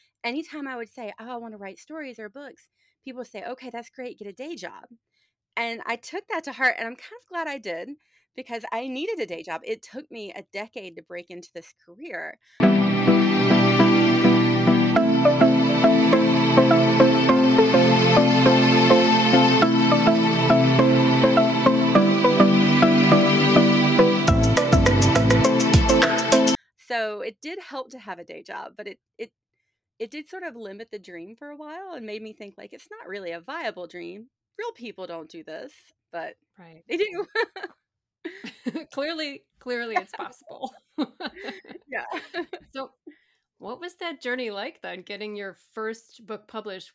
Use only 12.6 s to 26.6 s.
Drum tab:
HH |----------------|----------------|----------------|----------------|
SH |----------------|----------------|----------------|----------------|
CP |----------------|----------------|----------------|----------------|
SD |----------------|----------------|----------------|----------------|
BD |----------------|----------------|----------------|----------------|

HH |----------------|--x---x---x---x-|
SH |----------------|xxxxxxxxxxxxxxxx|
CP |----------------|------------x---|
SD |----------------|--r-r-rr----r---|
BD |----------------|o--o------o-----|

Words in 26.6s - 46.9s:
So it did help to have a day job, but it it it did sort of limit the dream for a while and made me think like it's not really a viable dream. Real people don't do this, but Right. they do. clearly, clearly it's possible. yeah. so What was that journey like then, getting your first book published?